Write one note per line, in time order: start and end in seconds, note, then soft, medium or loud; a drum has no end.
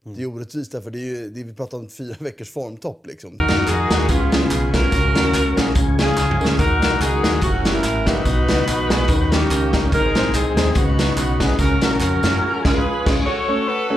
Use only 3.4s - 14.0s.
3.40 3.87 D#3 medium
3.40 4.08 F#3 medium
3.40 4.08 A#3 medium
3.40 3.68 D#4 medium
3.40 4.08 D#4 medium
3.40 4.06 F#4 medium
3.40 3.65 A#4 loud
3.40 4.08 A#4 medium
3.48 3.65 F#2 medium
3.48 3.60 A#3 medium
3.48 3.61 D#4 medium
3.48 3.61 F#4 medium
3.48 3.61 A#4 medium
3.48 snare loud
3.48 closed hi-hat medium
3.48 tambourine soft
3.67 3.87 F2 medium
3.67 4.07 D#4 medium
3.67 4.10 G#4 loud
3.67 clap medium
3.67 closed hi-hat medium
3.67 tambourine medium
3.90 4.06 D#2 medium
3.90 4.02 A#3 medium
3.90 4.02 D#4 medium
3.90 4.02 F#4 medium
3.90 4.02 G#4 medium
3.90 snare loud
3.90 closed hi-hat medium
3.90 tambourine medium
4.08 4.44 C#2 medium
4.08 4.70 C#3 medium
4.08 4.91 F3 medium
4.08 4.89 G#3 medium
4.08 4.91 B3 medium
4.08 4.41 B3 medium
4.08 4.91 C#4 medium
4.08 4.42 F4 medium
4.08 4.91 G#4 medium
4.08 kick loud
4.08 closed hi-hat medium
4.08 tambourine medium
4.32 4.44 B3 medium
4.32 4.44 C#4 medium
4.32 4.44 F4 medium
4.32 4.44 G#4 medium
4.32 snare loud
4.32 closed hi-hat medium
4.32 tambourine medium
4.42 4.89 B3 medium
4.42 4.90 F4 medium
4.42 4.74 G#4 medium
4.51 4.70 B1 medium
4.51 clap medium
4.51 closed hi-hat medium
4.51 tambourine medium
4.74 4.90 C2 medium
4.74 4.85 B3 medium
4.74 4.85 C#4 medium
4.74 5.67 C#4 medium
4.74 4.85 F4 medium
4.74 5.67 F#4 medium
4.74 4.85 A#4 medium
4.74 5.70 A#4 loud
4.74 kick medium
4.74 snare loud
4.74 closed hi-hat medium
4.74 tambourine soft
4.92 5.12 C#2 medium
4.92 5.53 C#3 medium
4.92 5.74 F#3 medium
4.92 5.74 A#3 medium
4.92 5.74 C#4 medium
4.92 5.74 A#4 medium
4.92 kick loud
4.92 closed hi-hat medium
4.92 tambourine medium
5.14 5.31 D#2 medium
5.14 5.26 A#3 medium
5.14 5.27 C#4 medium
5.14 5.27 F#4 medium
5.14 5.27 A#4 medium
5.14 snare loud
5.14 closed hi-hat medium
5.14 tambourine soft
5.34 5.54 C#2 medium
5.34 clap medium
5.34 closed hi-hat medium
5.34 tambourine medium
5.57 5.73 A#1 medium
5.57 5.68 A#3 medium
5.57 5.68 C#4 medium
5.57 5.68 F#4 medium
5.57 5.69 G#4 medium
5.57 snare loud
5.57 closed hi-hat medium
5.57 tambourine medium
5.75 6.11 C#2 loud
5.75 6.36 C#3 medium
5.75 6.57 F3 medium
5.75 6.57 G#3 medium
5.75 6.57 C#4 medium
5.75 6.57 G#4 medium
5.75 kick loud
5.75 closed hi-hat medium
5.75 tambourine medium
5.99 6.10 G#3 medium
5.99 6.10 C#4 medium
5.99 6.55 C#4 medium
5.99 6.10 F4 medium
5.99 6.55 F4 medium
5.99 6.10 G#4 medium
5.99 6.55 G#4 medium
5.99 snare loud
5.99 closed hi-hat medium
5.99 tambourine medium
6.17 6.37 C#2 medium
6.17 snare medium
6.17 clap medium
6.17 tambourine medium
6.31 mid tom medium
6.40 6.56 D2 medium
6.40 6.52 G#3 medium
6.40 6.52 C#4 medium
6.40 6.52 F4 medium
6.40 6.52 A#4 medium
6.40 tambourine soft
6.45 snare loud
6.58 6.82 D#2 medium
6.58 7.40 D#3 medium
6.58 7.20 D#3 medium
6.58 7.41 F#3 medium
6.58 7.40 A#3 medium
6.58 7.00 D#4 medium
6.58 6.64 F4 medium
6.58 7.38 F#4 medium
6.58 6.98 A#4 loud
6.58 kick medium
6.58 closed hi-hat medium
6.58 tambourine medium
6.63 7.42 F#4 medium
6.82 6.98 B1 medium
6.82 6.94 A#3 medium
6.82 6.94 D#4 medium
6.82 6.94 F#4 medium
6.82 6.94 A#4 medium
6.82 snare loud
6.82 closed hi-hat medium
6.82 tambourine soft
7.00 7.20 C#2 loud
7.00 7.40 D#4 medium
7.00 7.42 G#4 medium
7.00 clap medium
7.00 closed hi-hat loud
7.00 tambourine medium
7.23 7.39 D#2 medium
7.23 7.35 A#3 medium
7.23 7.35 D#4 medium
7.23 7.35 F#4 medium
7.23 7.35 A#4 medium
7.23 snare loud
7.23 closed hi-hat medium
7.23 tambourine medium
7.41 7.78 F#1 medium
7.41 8.24 E3 medium
7.41 8.24 G3 medium
7.41 8.22 A#3 medium
7.41 8.24 A#3 medium
7.41 7.74 C#4 medium
7.41 7.73 F#4 medium
7.41 8.24 F#4 medium
7.41 kick loud
7.41 closed hi-hat medium
7.41 tambourine medium
7.65 7.77 A#3 medium
7.65 7.77 E4 medium
7.65 7.77 F#4 medium
7.65 7.77 G4 medium
7.65 snare loud
7.65 closed hi-hat medium
7.65 tambourine medium
7.75 8.22 C#4 medium
7.75 8.22 E4 medium
7.75 8.05 A#4 loud
7.84 8.04 A1 medium
7.84 clap medium
7.84 closed hi-hat medium
7.84 tambourine medium
8.07 8.23 A#1 medium
8.07 8.19 A#3 medium
8.07 9.28 D#4 medium
8.07 8.19 E4 medium
8.07 9.28 F#4 medium
8.07 8.19 F#4 medium
8.07 8.19 G4 medium
8.07 9.32 B4 loud
8.07 kick medium
8.07 snare loud
8.07 closed hi-hat medium
8.07 tambourine soft
8.25 8.45 B1 loud
8.25 8.87 B2 medium
8.25 9.07 D#3 medium
8.25 9.07 F#3 medium
8.25 9.07 B3 medium
8.25 9.07 F#4 medium
8.25 kick medium
8.25 closed hi-hat medium
8.25 tambourine medium
8.48 8.64 C#2 medium
8.48 8.60 B3 medium
8.48 8.60 D#4 medium
8.48 8.60 F#4 medium
8.48 8.60 B4 medium
8.48 snare loud
8.48 closed hi-hat medium
8.48 tambourine soft
8.67 8.87 A#1 medium
8.67 clap medium
8.67 closed hi-hat medium
8.67 tambourine medium
8.90 9.06 B1 medium
8.90 9.02 B3 medium
8.90 9.02 D#4 medium
8.90 9.02 F#4 medium
8.90 9.02 G#4 loud
8.90 snare loud
8.90 closed hi-hat medium
8.90 tambourine medium
9.08 9.44 D#2 loud
9.08 9.90 D#3 medium
9.08 9.70 D#3 medium
9.08 9.90 A#3 medium
9.08 9.90 C#4 medium
9.08 9.90 G4 medium
9.08 kick loud
9.08 closed hi-hat medium
9.08 tambourine medium
9.32 9.89 A#3 medium
9.32 9.43 C#4 medium
9.32 9.89 C#4 medium
9.32 9.43 D#4 medium
9.32 9.43 G4 medium
9.32 9.74 G4 medium
9.32 9.44 A#4 medium
9.32 snare loud
9.32 closed hi-hat medium
9.32 tambourine medium
9.50 9.94 C#2 medium
9.50 clap medium
9.50 closed hi-hat medium
9.50 tambourine medium
9.73 9.85 C#4 medium
9.73 9.85 D#4 medium
9.73 9.85 G4 medium
9.73 9.85 A#4 medium
9.73 kick medium
9.73 snare loud
9.73 closed hi-hat medium
9.73 tambourine medium
9.92 10.12 G#1 medium
9.92 10.53 G#2 medium
9.92 10.74 D#3 medium
9.92 10.74 G#3 medium
9.92 10.74 C4 medium
9.92 10.34 D#4 medium
9.92 10.74 G#4 medium
9.92 10.32 A#4 medium
9.92 kick loud
9.92 closed hi-hat medium
9.92 tambourine medium
10.15 10.31 A#1 medium
10.15 10.27 C4 medium
10.15 10.27 D#4 medium
10.15 10.27 G#4 medium
10.15 10.27 C5 medium
10.15 snare loud
10.15 closed hi-hat medium
10.15 tambourine soft
10.34 10.57 C2 medium
10.34 10.73 C4 medium
10.34 10.73 D#4 medium
10.34 10.76 G#4 medium
10.34 clap medium
10.34 closed hi-hat medium
10.34 tambourine medium
10.57 10.73 D#2 medium
10.57 10.68 C4 medium
10.57 10.69 D#4 medium
10.57 10.69 G#4 medium
10.57 10.69 C5 medium
10.57 snare loud
10.57 closed hi-hat medium
10.57 tambourine medium
10.75 11.11 C#2 loud
10.75 11.37 C#3 medium
10.75 11.57 D#3 medium
10.75 11.57 B3 medium
10.75 11.55 B3 medium
10.75 11.57 C#4 medium
10.75 11.55 D#4 medium
10.75 11.57 F#4 medium
10.75 11.17 F#4 medium
10.75 kick loud
10.75 closed hi-hat medium
10.75 tambourine medium
10.99 11.10 C#4 medium
10.99 11.10 D#4 medium
10.99 11.10 F#4 medium
10.99 11.10 B4 medium
10.99 snare loud
10.99 closed hi-hat medium
10.99 tambourine medium
11.17 11.37 B1 medium
11.17 11.39 F#4 medium
11.17 clap medium
11.17 closed hi-hat medium
11.17 tambourine medium
11.40 11.56 C2 medium
11.40 11.51 C#4 medium
11.40 11.51 D#4 medium
11.40 11.52 F#4 medium
11.40 11.59 G#4 medium
11.40 11.52 B4 medium
11.40 kick medium
11.40 snare loud
11.40 closed hi-hat medium
11.40 tambourine soft
11.58 11.78 C#2 medium
11.58 12.19 C#3 medium
11.58 12.41 F#3 medium
11.58 12.41 A#3 medium
11.58 11.81 C#4 medium
11.58 12.40 C#4 medium
11.58 11.81 F#4 medium
11.58 12.41 A#4 medium
11.58 11.82 A#4 loud
11.58 kick medium
11.58 closed hi-hat medium
11.58 tambourine medium
11.81 11.97 A#1 medium
11.81 11.93 A#3 medium
11.81 11.93 C#4 medium
11.81 12.62 C#4 medium
11.81 11.93 F#4 medium
11.81 12.61 F#4 medium
11.81 11.93 A#4 medium
11.81 12.62 A#4 medium
11.81 snare loud
11.81 closed hi-hat medium
11.81 tambourine soft
12.00 12.20 F2 medium
12.00 clap medium
12.00 closed hi-hat medium
12.00 tambourine medium
12.23 12.39 F#2 medium
12.23 12.35 A#3 medium
12.23 12.35 C#4 medium
12.23 12.35 F#4 medium
12.23 12.35 C#5 medium
12.23 snare loud
12.23 closed hi-hat medium
12.23 tambourine medium
12.41 12.47 E3 medium
12.41 13.23 G#3 medium
12.41 13.23 C#4 medium
12.41 12.81 G#4 medium
12.46 13.26 F3 medium
12.64 12.77 C#2 loud
12.64 12.77 G#3 medium
12.64 12.77 C#4 medium
12.64 12.77 F4 medium
12.64 13.09 F4 medium
12.64 12.77 G#4 medium
12.64 13.09 G#4 medium
12.64 13.09 B4 loud
12.64 kick loud
12.64 snare loud
12.64 crash medium
12.82 13.05 D#4 medium
12.82 13.05 G#4 medium
13.06 13.19 C#2 medium
13.06 13.19 G#3 loud
13.06 13.19 C#4 loud
13.06 13.19 F4 medium
13.06 13.19 G#4 medium
13.06 13.46 G#4 medium
13.06 13.46 C#5 medium
13.06 kick loud
13.06 snare loud
13.06 crash medium
13.26 13.66 F#4 medium
13.26 13.96 A4 medium
13.26 13.67 C#5 loud
13.48 13.60 A3 medium
13.48 13.60 C#4 medium
13.48 13.60 F#4 medium
13.48 13.60 A4 medium
13.48 13.60 C#5 medium
13.67 13.96 F#4 medium
13.67 13.96 B4 medium
13.90 13.96 A3 medium
13.90 13.96 C#4 medium
13.90 13.96 F#4 medium
13.90 13.96 A4 medium
13.90 13.96 C#5 medium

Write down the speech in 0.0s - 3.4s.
Det är orättvist därför det är ju, det, vi pratar om fyra veckors formtopp liksom,